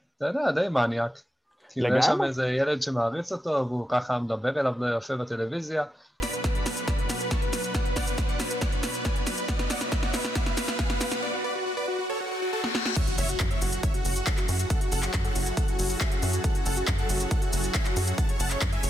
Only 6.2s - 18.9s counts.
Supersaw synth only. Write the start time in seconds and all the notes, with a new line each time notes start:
6.22 D5 B5
6.33 B4
6.44 B4
6.55 D5 B5
6.66 B4
6.77 B4
6.88 D5 B5
6.99 B4
7.09 B4
7.20 B4
7.31 A5 C#6
7.42 B4
7.53 B4
7.64 B4
7.75 D5 F#5
7.86 B4
7.96 D5 F#5
8.07 B4
8.18 B4
8.29 D5 F#5
8.40 B4
8.51 B4
8.62 D5 F#5
8.72 B4
8.83 B4
8.94 B4
9.05 B4 G#5
9.16 B4
9.27 B4
9.38 B4
9.49 D5 F#5
9.60 B4
9.70 D5 F#5
9.81 B4
9.92 B4
10.03 D5 F#5
10.14 B4
10.25 B4
10.35 D5 F#5
10.47 B4
10.57 B4
10.68 B4
10.79 B4 G#5
10.90 B4
11.01 B4
11.12 B4
11.22 B4 D5
11.33 F#4
11.44 B4 D5
11.55 F#4
11.66 F#4
11.77 B4 D5
11.88 F#4
11.99 F#4
12.09 A4 C#5
12.20 F#4
12.31 F#4
12.42 F#4
12.53 F#4 A4
12.64 F#4
12.74 F#4
12.85 F#4
12.96 C#5 E5
13.07 F#4
13.18 C#5 E5
13.29 F#4
13.40 F#4
13.51 C#5 E5
13.61 F#4
13.72 F#4
13.83 C#5 E5
13.94 F#4
14.05 F#4
14.16 F#4
14.27 A4 F#5
14.38 F#4
14.49 F#4
14.59 F#4
14.70 A4 F#5
14.81 F#4
14.92 A4 F#5
15.03 F#4
15.14 F#4
15.25 A4 F#5
15.35 F#4
15.46 F#4
15.57 A4 F#5
15.68 F#4
15.79 F#4
15.90 F#4
16.01 E5 G#5
16.12 F#4
16.23 F#4
16.33 F#4
16.44 A4 F#5
16.55 F#4
16.66 A4 F#5
16.77 F#4
16.88 F#4
16.98 A4 F#5
17.09 F#4
17.20 F#4
17.31 A4 F#5
17.42 F#4
17.53 F#4
17.64 F#4
17.75 E5 G#5
17.86 F#4
17.96 F#4
18.07 F#4
18.18 F#5 A5
18.29 C#5
18.40 F#5 A5
18.51 C#5
18.62 C#5
18.72 E5 G#5
18.83 C#5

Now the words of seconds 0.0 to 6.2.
אתה יודע, די מניאק. כאילו, יש שם. איזה ילד שמעריץ אותו, והוא ככה מדבר אליו יפה בטלוויזיה,